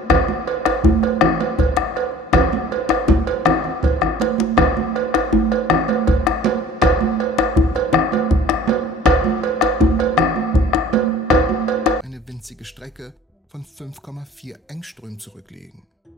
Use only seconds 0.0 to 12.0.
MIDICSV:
0, 0, Header, 1, 4, 480
1, 0, Start_track
1, 0, Tempo, 373599
1, 123, Time_signature, 12, 3, 24, 8
1, 15427, End_track
2, 0, Start_track
2, 0, Title_t, "Bombo"
2, 130, Note_on_c, 9, 37, 87
2, 130, Note_on_c, 9, 43, 88
2, 259, Note_off_c, 9, 37, 0
2, 259, Note_off_c, 9, 43, 0
2, 613, Note_on_c, 9, 37, 29
2, 742, Note_off_c, 9, 37, 0
2, 841, Note_on_c, 9, 37, 68
2, 970, Note_off_c, 9, 37, 0
2, 1076, Note_on_c, 9, 43, 93
2, 1205, Note_off_c, 9, 43, 0
2, 1322, Note_on_c, 9, 37, 30
2, 1451, Note_off_c, 9, 37, 0
2, 1555, Note_on_c, 9, 37, 87
2, 1683, Note_off_c, 9, 37, 0
2, 1795, Note_on_c, 9, 37, 31
2, 1924, Note_off_c, 9, 37, 0
2, 2039, Note_on_c, 9, 43, 89
2, 2168, Note_off_c, 9, 43, 0
2, 2277, Note_on_c, 9, 37, 67
2, 2405, Note_off_c, 9, 37, 0
2, 2518, Note_on_c, 9, 37, 29
2, 2647, Note_off_c, 9, 37, 0
2, 2999, Note_on_c, 9, 37, 86
2, 2999, Note_on_c, 9, 43, 88
2, 3127, Note_off_c, 9, 37, 0
2, 3127, Note_off_c, 9, 43, 0
2, 3729, Note_on_c, 9, 37, 64
2, 3858, Note_off_c, 9, 37, 0
2, 3967, Note_on_c, 9, 43, 92
2, 4096, Note_off_c, 9, 43, 0
2, 4441, Note_on_c, 9, 37, 88
2, 4570, Note_off_c, 9, 37, 0
2, 4692, Note_on_c, 9, 37, 29
2, 4820, Note_off_c, 9, 37, 0
2, 4922, Note_on_c, 9, 43, 89
2, 5050, Note_off_c, 9, 43, 0
2, 5162, Note_on_c, 9, 37, 67
2, 5291, Note_off_c, 9, 37, 0
2, 5881, Note_on_c, 9, 37, 81
2, 5881, Note_on_c, 9, 43, 86
2, 6009, Note_off_c, 9, 37, 0
2, 6009, Note_off_c, 9, 43, 0
2, 6366, Note_on_c, 9, 37, 25
2, 6494, Note_off_c, 9, 37, 0
2, 6606, Note_on_c, 9, 37, 65
2, 6735, Note_off_c, 9, 37, 0
2, 7087, Note_on_c, 9, 37, 29
2, 7216, Note_off_c, 9, 37, 0
2, 7322, Note_on_c, 9, 37, 90
2, 7450, Note_off_c, 9, 37, 0
2, 7562, Note_on_c, 9, 37, 30
2, 7690, Note_off_c, 9, 37, 0
2, 7810, Note_on_c, 9, 43, 87
2, 7939, Note_off_c, 9, 43, 0
2, 8052, Note_on_c, 9, 37, 69
2, 8180, Note_off_c, 9, 37, 0
2, 8296, Note_on_c, 9, 37, 28
2, 8424, Note_off_c, 9, 37, 0
2, 8766, Note_on_c, 9, 37, 85
2, 8766, Note_on_c, 9, 43, 87
2, 8894, Note_off_c, 9, 37, 0
2, 8894, Note_off_c, 9, 43, 0
2, 9251, Note_on_c, 9, 37, 26
2, 9380, Note_off_c, 9, 37, 0
2, 9491, Note_on_c, 9, 37, 71
2, 9620, Note_off_c, 9, 37, 0
2, 9716, Note_on_c, 9, 43, 97
2, 9845, Note_off_c, 9, 43, 0
2, 9965, Note_on_c, 9, 37, 28
2, 10093, Note_off_c, 9, 37, 0
2, 10205, Note_on_c, 9, 37, 88
2, 10333, Note_off_c, 9, 37, 0
2, 10444, Note_on_c, 9, 37, 33
2, 10572, Note_off_c, 9, 37, 0
2, 10677, Note_on_c, 9, 43, 93
2, 10805, Note_off_c, 9, 43, 0
2, 10909, Note_on_c, 9, 37, 74
2, 11038, Note_off_c, 9, 37, 0
2, 11155, Note_on_c, 9, 37, 29
2, 11284, Note_off_c, 9, 37, 0
2, 11644, Note_on_c, 9, 37, 91
2, 11644, Note_on_c, 9, 43, 90
2, 11773, Note_off_c, 9, 37, 0
2, 11773, Note_off_c, 9, 43, 0
2, 12349, Note_on_c, 9, 37, 75
2, 12478, Note_off_c, 9, 37, 0
2, 12597, Note_on_c, 9, 43, 94
2, 12726, Note_off_c, 9, 43, 0
2, 12838, Note_on_c, 9, 37, 29
2, 12966, Note_off_c, 9, 37, 0
2, 13075, Note_on_c, 9, 37, 92
2, 13204, Note_off_c, 9, 37, 0
2, 13314, Note_on_c, 9, 37, 31
2, 13443, Note_off_c, 9, 37, 0
2, 13544, Note_on_c, 9, 43, 98
2, 13672, Note_off_c, 9, 43, 0
2, 13791, Note_on_c, 9, 37, 72
2, 13919, Note_off_c, 9, 37, 0
2, 14045, Note_on_c, 9, 37, 26
2, 14174, Note_off_c, 9, 37, 0
2, 14522, Note_on_c, 9, 37, 86
2, 14522, Note_on_c, 9, 43, 84
2, 14650, Note_off_c, 9, 37, 0
2, 14650, Note_off_c, 9, 43, 0
2, 14763, Note_on_c, 9, 37, 27
2, 14891, Note_off_c, 9, 37, 0
2, 15009, Note_on_c, 9, 37, 27
2, 15138, Note_off_c, 9, 37, 0
2, 15243, Note_on_c, 9, 37, 69
2, 15371, Note_off_c, 9, 37, 0
2, 15427, End_track
3, 0, Start_track
3, 0, Title_t, "Djembe"
3, 127, Note_on_c, 9, 62, 23
3, 127, Note_on_c, 9, 63, 71
3, 127, Note_on_c, 9, 64, 73
3, 255, Note_off_c, 9, 62, 0
3, 255, Note_off_c, 9, 63, 0
3, 255, Note_off_c, 9, 64, 0
3, 847, Note_on_c, 9, 62, 57
3, 847, Note_on_c, 9, 63, 57
3, 976, Note_off_c, 9, 62, 0
3, 976, Note_off_c, 9, 63, 0
3, 1085, Note_on_c, 9, 64, 71
3, 1214, Note_off_c, 9, 64, 0
3, 1321, Note_on_c, 9, 62, 22
3, 1449, Note_off_c, 9, 62, 0
3, 1558, Note_on_c, 9, 63, 75
3, 1687, Note_off_c, 9, 63, 0
3, 2037, Note_on_c, 9, 62, 21
3, 2037, Note_on_c, 9, 64, 65
3, 2166, Note_off_c, 9, 62, 0
3, 2166, Note_off_c, 9, 64, 0
3, 2269, Note_on_c, 9, 62, 55
3, 2269, Note_on_c, 9, 63, 55
3, 2397, Note_off_c, 9, 62, 0
3, 2397, Note_off_c, 9, 63, 0
3, 2992, Note_on_c, 9, 63, 67
3, 2992, Note_on_c, 9, 64, 68
3, 3121, Note_off_c, 9, 63, 0
3, 3121, Note_off_c, 9, 64, 0
3, 3241, Note_on_c, 9, 62, 21
3, 3369, Note_off_c, 9, 62, 0
3, 3714, Note_on_c, 9, 62, 58
3, 3714, Note_on_c, 9, 63, 54
3, 3843, Note_off_c, 9, 62, 0
3, 3843, Note_off_c, 9, 63, 0
3, 3959, Note_on_c, 9, 64, 66
3, 4087, Note_off_c, 9, 64, 0
3, 4210, Note_on_c, 9, 62, 21
3, 4338, Note_off_c, 9, 62, 0
3, 4452, Note_on_c, 9, 63, 67
3, 4581, Note_off_c, 9, 63, 0
3, 4930, Note_on_c, 9, 64, 38
3, 5058, Note_off_c, 9, 64, 0
3, 5178, Note_on_c, 9, 64, 46
3, 5306, Note_off_c, 9, 64, 0
3, 5416, Note_on_c, 9, 62, 51
3, 5545, Note_off_c, 9, 62, 0
3, 5653, Note_on_c, 9, 62, 56
3, 5782, Note_off_c, 9, 62, 0
3, 5882, Note_on_c, 9, 62, 20
3, 5882, Note_on_c, 9, 63, 63
3, 5882, Note_on_c, 9, 64, 62
3, 6011, Note_off_c, 9, 62, 0
3, 6011, Note_off_c, 9, 63, 0
3, 6011, Note_off_c, 9, 64, 0
3, 6613, Note_on_c, 9, 62, 49
3, 6613, Note_on_c, 9, 63, 54
3, 6741, Note_off_c, 9, 62, 0
3, 6741, Note_off_c, 9, 63, 0
3, 6844, Note_on_c, 9, 64, 62
3, 6972, Note_off_c, 9, 64, 0
3, 7322, Note_on_c, 9, 63, 68
3, 7450, Note_off_c, 9, 63, 0
3, 7806, Note_on_c, 9, 62, 22
3, 7806, Note_on_c, 9, 64, 68
3, 7935, Note_off_c, 9, 62, 0
3, 7935, Note_off_c, 9, 64, 0
3, 8054, Note_on_c, 9, 62, 54
3, 8054, Note_on_c, 9, 63, 55
3, 8182, Note_off_c, 9, 62, 0
3, 8182, Note_off_c, 9, 63, 0
3, 8769, Note_on_c, 9, 62, 23
3, 8769, Note_on_c, 9, 63, 69
3, 8769, Note_on_c, 9, 64, 74
3, 8898, Note_off_c, 9, 62, 0
3, 8898, Note_off_c, 9, 63, 0
3, 8898, Note_off_c, 9, 64, 0
3, 9487, Note_on_c, 9, 62, 58
3, 9487, Note_on_c, 9, 63, 57
3, 9616, Note_off_c, 9, 62, 0
3, 9616, Note_off_c, 9, 63, 0
3, 9725, Note_on_c, 9, 64, 72
3, 9854, Note_off_c, 9, 64, 0
3, 9957, Note_on_c, 9, 62, 22
3, 10085, Note_off_c, 9, 62, 0
3, 10186, Note_on_c, 9, 63, 66
3, 10315, Note_off_c, 9, 63, 0
3, 10674, Note_on_c, 9, 62, 21
3, 10674, Note_on_c, 9, 64, 67
3, 10802, Note_off_c, 9, 62, 0
3, 10802, Note_off_c, 9, 64, 0
3, 10915, Note_on_c, 9, 62, 55
3, 10915, Note_on_c, 9, 63, 54
3, 11043, Note_off_c, 9, 62, 0
3, 11043, Note_off_c, 9, 63, 0
3, 11636, Note_on_c, 9, 62, 21
3, 11636, Note_on_c, 9, 63, 70
3, 11636, Note_on_c, 9, 64, 66
3, 11764, Note_off_c, 9, 62, 0
3, 11764, Note_off_c, 9, 63, 0
3, 11764, Note_off_c, 9, 64, 0
3, 12361, Note_on_c, 9, 62, 56
3, 12361, Note_on_c, 9, 63, 55
3, 12490, Note_off_c, 9, 62, 0
3, 12490, Note_off_c, 9, 63, 0
3, 12604, Note_on_c, 9, 64, 71
3, 12732, Note_off_c, 9, 64, 0
3, 12849, Note_on_c, 9, 62, 21
3, 12977, Note_off_c, 9, 62, 0
3, 13086, Note_on_c, 9, 63, 70
3, 13214, Note_off_c, 9, 63, 0
3, 13558, Note_on_c, 9, 62, 19
3, 13558, Note_on_c, 9, 64, 64
3, 13687, Note_off_c, 9, 62, 0
3, 13687, Note_off_c, 9, 64, 0
3, 13806, Note_on_c, 9, 62, 52
3, 13806, Note_on_c, 9, 63, 55
3, 13934, Note_off_c, 9, 62, 0
3, 13934, Note_off_c, 9, 63, 0
3, 14523, Note_on_c, 9, 63, 62
3, 14523, Note_on_c, 9, 64, 63
3, 14652, Note_off_c, 9, 63, 0
3, 14652, Note_off_c, 9, 64, 0
3, 15237, Note_on_c, 9, 62, 54
3, 15237, Note_on_c, 9, 63, 57
3, 15365, Note_off_c, 9, 62, 0
3, 15365, Note_off_c, 9, 63, 0
3, 15427, End_track
4, 0, Start_track
4, 0, Title_t, "Drums"
4, 130, Note_on_c, 9, 63, 21
4, 130, Note_on_c, 9, 64, 71
4, 131, Note_on_c, 9, 56, 61
4, 259, Note_off_c, 9, 63, 0
4, 259, Note_off_c, 9, 64, 0
4, 260, Note_off_c, 9, 56, 0
4, 364, Note_on_c, 9, 63, 53
4, 492, Note_off_c, 9, 63, 0
4, 610, Note_on_c, 9, 56, 45
4, 739, Note_off_c, 9, 56, 0
4, 846, Note_on_c, 9, 56, 48
4, 974, Note_off_c, 9, 56, 0
4, 1088, Note_on_c, 9, 63, 71
4, 1216, Note_off_c, 9, 63, 0
4, 1330, Note_on_c, 9, 56, 43
4, 1458, Note_off_c, 9, 56, 0
4, 1563, Note_on_c, 9, 64, 76
4, 1692, Note_off_c, 9, 64, 0
4, 1804, Note_on_c, 9, 56, 41
4, 1806, Note_on_c, 9, 63, 58
4, 1933, Note_off_c, 9, 56, 0
4, 1934, Note_off_c, 9, 63, 0
4, 2050, Note_on_c, 9, 56, 45
4, 2179, Note_off_c, 9, 56, 0
4, 2526, Note_on_c, 9, 56, 42
4, 2655, Note_off_c, 9, 56, 0
4, 3005, Note_on_c, 9, 63, 26
4, 3005, Note_on_c, 9, 64, 82
4, 3008, Note_on_c, 9, 56, 58
4, 3134, Note_off_c, 9, 63, 0
4, 3134, Note_off_c, 9, 64, 0
4, 3137, Note_off_c, 9, 56, 0
4, 3250, Note_on_c, 9, 63, 64
4, 3378, Note_off_c, 9, 63, 0
4, 3489, Note_on_c, 9, 63, 25
4, 3496, Note_on_c, 9, 56, 45
4, 3618, Note_off_c, 9, 63, 0
4, 3624, Note_off_c, 9, 56, 0
4, 3736, Note_on_c, 9, 56, 43
4, 3864, Note_off_c, 9, 56, 0
4, 3963, Note_on_c, 9, 63, 74
4, 4092, Note_off_c, 9, 63, 0
4, 4204, Note_on_c, 9, 56, 44
4, 4333, Note_off_c, 9, 56, 0
4, 4437, Note_on_c, 9, 63, 24
4, 4437, Note_on_c, 9, 64, 82
4, 4565, Note_off_c, 9, 63, 0
4, 4565, Note_off_c, 9, 64, 0
4, 4678, Note_on_c, 9, 64, 42
4, 4807, Note_off_c, 9, 64, 0
4, 4916, Note_on_c, 9, 64, 44
4, 4934, Note_on_c, 9, 56, 43
4, 5045, Note_off_c, 9, 64, 0
4, 5063, Note_off_c, 9, 56, 0
4, 5157, Note_on_c, 9, 64, 49
4, 5285, Note_off_c, 9, 64, 0
4, 5394, Note_on_c, 9, 63, 57
4, 5410, Note_on_c, 9, 56, 43
4, 5522, Note_off_c, 9, 63, 0
4, 5538, Note_off_c, 9, 56, 0
4, 5630, Note_on_c, 9, 63, 52
4, 5759, Note_off_c, 9, 63, 0
4, 5871, Note_on_c, 9, 63, 25
4, 5871, Note_on_c, 9, 64, 71
4, 5881, Note_on_c, 9, 56, 52
4, 5999, Note_off_c, 9, 63, 0
4, 5999, Note_off_c, 9, 64, 0
4, 6009, Note_off_c, 9, 56, 0
4, 6125, Note_on_c, 9, 63, 55
4, 6254, Note_off_c, 9, 63, 0
4, 6371, Note_on_c, 9, 56, 41
4, 6500, Note_off_c, 9, 56, 0
4, 6609, Note_on_c, 9, 56, 41
4, 6738, Note_off_c, 9, 56, 0
4, 6841, Note_on_c, 9, 63, 67
4, 6970, Note_off_c, 9, 63, 0
4, 7089, Note_on_c, 9, 56, 43
4, 7218, Note_off_c, 9, 56, 0
4, 7324, Note_on_c, 9, 64, 75
4, 7452, Note_off_c, 9, 64, 0
4, 7558, Note_on_c, 9, 63, 58
4, 7567, Note_on_c, 9, 56, 41
4, 7686, Note_off_c, 9, 63, 0
4, 7695, Note_off_c, 9, 56, 0
4, 7803, Note_on_c, 9, 56, 43
4, 7931, Note_off_c, 9, 56, 0
4, 8279, Note_on_c, 9, 63, 73
4, 8295, Note_on_c, 9, 56, 45
4, 8408, Note_off_c, 9, 63, 0
4, 8424, Note_off_c, 9, 56, 0
4, 8757, Note_on_c, 9, 63, 25
4, 8757, Note_on_c, 9, 64, 78
4, 8780, Note_on_c, 9, 56, 60
4, 8886, Note_off_c, 9, 63, 0
4, 8886, Note_off_c, 9, 64, 0
4, 8909, Note_off_c, 9, 56, 0
4, 9001, Note_on_c, 9, 63, 60
4, 9129, Note_off_c, 9, 63, 0
4, 9253, Note_on_c, 9, 56, 43
4, 9382, Note_off_c, 9, 56, 0
4, 9496, Note_on_c, 9, 56, 43
4, 9625, Note_off_c, 9, 56, 0
4, 9969, Note_on_c, 9, 56, 48
4, 10097, Note_off_c, 9, 56, 0
4, 10189, Note_on_c, 9, 64, 76
4, 10317, Note_off_c, 9, 64, 0
4, 10435, Note_on_c, 9, 63, 58
4, 10449, Note_on_c, 9, 56, 43
4, 10563, Note_off_c, 9, 63, 0
4, 10578, Note_off_c, 9, 56, 0
4, 11144, Note_on_c, 9, 63, 74
4, 11168, Note_on_c, 9, 56, 47
4, 11272, Note_off_c, 9, 63, 0
4, 11297, Note_off_c, 9, 56, 0
4, 11636, Note_on_c, 9, 63, 24
4, 11636, Note_on_c, 9, 64, 79
4, 11649, Note_on_c, 9, 56, 66
4, 11764, Note_off_c, 9, 63, 0
4, 11764, Note_off_c, 9, 64, 0
4, 11777, Note_off_c, 9, 56, 0
4, 11875, Note_on_c, 9, 63, 58
4, 12004, Note_off_c, 9, 63, 0
4, 12122, Note_on_c, 9, 56, 46
4, 12251, Note_off_c, 9, 56, 0
4, 12369, Note_on_c, 9, 56, 49
4, 12498, Note_off_c, 9, 56, 0
4, 12598, Note_on_c, 9, 63, 67
4, 12727, Note_off_c, 9, 63, 0
4, 12848, Note_on_c, 9, 56, 51
4, 12976, Note_off_c, 9, 56, 0
4, 13068, Note_on_c, 9, 64, 73
4, 13197, Note_off_c, 9, 64, 0
4, 13308, Note_on_c, 9, 63, 50
4, 13436, Note_off_c, 9, 63, 0
4, 14042, Note_on_c, 9, 63, 66
4, 14049, Note_on_c, 9, 56, 47
4, 14170, Note_off_c, 9, 63, 0
4, 14177, Note_off_c, 9, 56, 0
4, 14526, Note_on_c, 9, 64, 69
4, 14529, Note_on_c, 9, 56, 67
4, 14655, Note_off_c, 9, 64, 0
4, 14658, Note_off_c, 9, 56, 0
4, 14763, Note_on_c, 9, 63, 49
4, 14891, Note_off_c, 9, 63, 0
4, 15009, Note_on_c, 9, 56, 51
4, 15138, Note_off_c, 9, 56, 0
4, 15250, Note_on_c, 9, 56, 48
4, 15378, Note_off_c, 9, 56, 0
4, 15427, End_track
0, 0, End_of_file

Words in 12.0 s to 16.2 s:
eine winzige Strecke von 5,4 Engström zurücklegen.